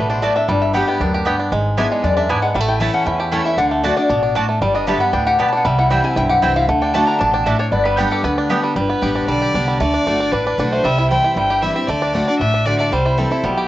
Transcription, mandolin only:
0.22 A3 F#4 D5 A5
0.73 B3 G4 D5 G5
1.25 B3 G4 D5 G5
1.77 B3 E4 D5 G#5
2.29 B3 E4 D5 G#5
2.80 A3 E4 C#5 A5
3.32 A3 E4 C#5 A5
3.84 A3 F#4 D5 A5
4.35 A3 F#4 D5 A5
4.87 B3 G4 D5 A5
5.39 B3 G4 D5 A5
5.90 C4 E4 C5 G5
6.42 C4 E4 C5 G5
6.94 A3 F#4 D5 A5
7.46 A3 F#4 D5 A5
7.97 B3 G4 D5 G5
8.49 B3 G4 D5 G5

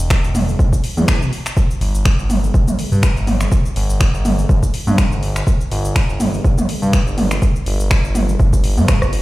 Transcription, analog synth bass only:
Already playing: E1
0.24 E1
0.59 E1
0.97 E2
1.21 B1
1.81 G1
2.19 G1
2.54 G1
2.92 G2
3.16 G1
3.76 G1
4.14 G1
4.49 G1
4.87 G2
5.11 G1
5.71 G1
6.09 G1
6.44 G1
6.82 G2
7.07 G1
7.66 G1
8.04 G1
8.40 G1
8.77 G2
9.01 G1

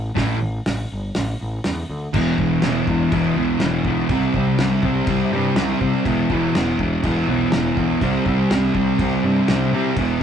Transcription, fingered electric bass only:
0.17 A1
0.41 A1
0.66 A1
0.92 G1
1.16 A1
1.41 A1
1.66 E2
1.89 D2
2.14 E1
2.38 E1
2.63 E1
2.87 E1
3.13 E1
3.36 B1
3.61 E1
3.84 B1
4.09 C2
4.34 C2
4.58 C2
4.83 C2
5.07 C2
5.31 G2
5.55 C2
5.81 C3
6.05 E1
6.30 E1
6.54 E1
6.79 E1
7.04 E1
7.27 B1
7.51 E1
7.77 B1
8.01 C2
8.26 C2
8.50 C2
8.75 C2
9.00 C2
9.23 G2
9.48 C2
9.73 C3
9.97 E1

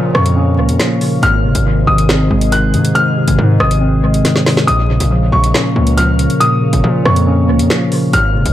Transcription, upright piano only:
0.15 C#6
1.23 F6
1.87 D#6
2.52 F#6
2.95 F6
3.60 D#6
4.67 D#6
5.32 C#6
5.97 F6
6.40 D#6
7.05 C#6
8.13 F6

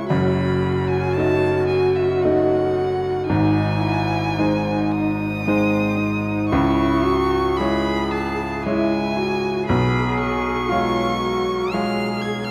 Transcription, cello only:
0.07 F#4
3.27 D#4
3.80 E4
4.36 D#4
5.46 C4
5.97 D#4
6.51 E4
7.04 F#4
7.58 G#4
8.66 E4
9.17 F#4
9.67 G#4
10.69 F4
11.20 F#4
11.71 G#4

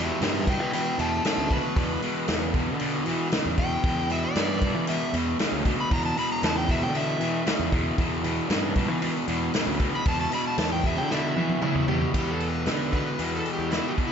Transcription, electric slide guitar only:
Already playing: G4 E5
0.23 G4 E5
0.49 B4 G5
0.74 B4 G5
1.00 E5 A5
1.26 E5 A5
1.52 B4
3.59 G5
4.12 E5
4.24 D5
4.89 E5
5.80 B5
5.93 A#5
6.05 A5
6.19 B5
6.32 A#5
6.45 A5
6.58 G5
6.71 E5
6.83 G5
6.96 E5
9.96 B5
10.08 A5
10.21 A5
10.35 B5
10.47 A5
10.59 A5
10.72 G5
10.86 E5
10.98 G5
11.11 E5
11.61 E4
11.88 G4
12.14 G4
12.31 A4
12.49 B4
12.93 B4
13.36 A4
13.53 G4
13.70 E4
13.88 G4
14.07 E4

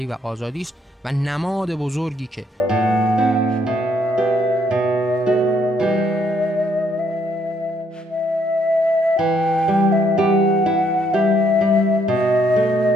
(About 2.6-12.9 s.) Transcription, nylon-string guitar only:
2.69 A2
3.18 C4 E4
3.67 B2
4.18 B3 G4
4.71 B2
5.26 A3 F#4
5.80 E3 G3 G4
9.19 E3
9.68 G3
10.18 G3 G4
10.66 E4
11.14 G3 G4
11.61 G3
12.08 B2
12.56 A3

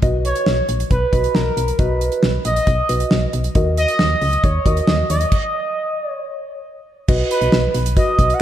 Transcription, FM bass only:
0.03 B1
0.47 B1
0.69 A#1
0.91 B1
1.13 B1
1.35 B1
1.57 B1
1.79 B1
2.23 B1
2.45 A#1
2.67 B1
2.89 B1
3.11 B1
3.34 B1
3.55 D#2
4.00 D#2
4.22 C#2
4.44 D#2
4.66 D#2
4.88 D#2
5.10 D#2
7.08 B1
7.41 B1
7.53 B1
7.74 B1
8.19 B1

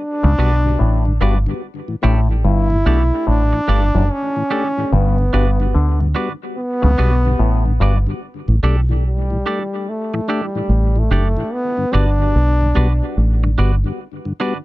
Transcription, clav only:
0.23 C#3
0.38 B2
0.79 A2
1.21 G2
2.03 A2
2.45 G2
2.86 B2
3.27 A2
3.68 G2
3.95 F#2
4.93 G2
5.33 G2
5.75 D3
6.82 C#3
6.98 B2
7.39 A2
7.80 G2

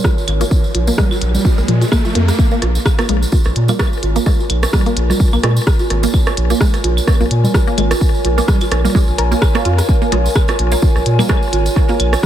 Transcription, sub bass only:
0.28 G#1
0.75 A#1
1.21 A#1
1.58 A#1
1.68 A#2
2.15 F2
2.62 A#1
3.09 A#1
3.46 A#1
3.56 A#2
4.03 G#1
4.50 A#1
4.97 A#1
5.33 A#1
5.44 A#2
5.90 G#1
6.37 A#1
6.84 A#1
7.21 A#1
7.31 A#2
7.78 G#1
8.25 A#1
8.71 A#1
9.08 A#1
9.18 A#1
9.65 F2
10.12 A#1
10.59 A#1
10.96 A#1
11.06 A#2
11.53 G#1
12.00 A#1

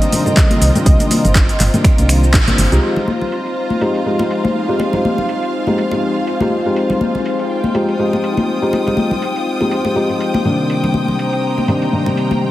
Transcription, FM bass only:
0.62 C2
0.86 C2
1.25 G1
1.60 G1
1.98 C2
2.34 A#1
2.58 G1
2.72 C2

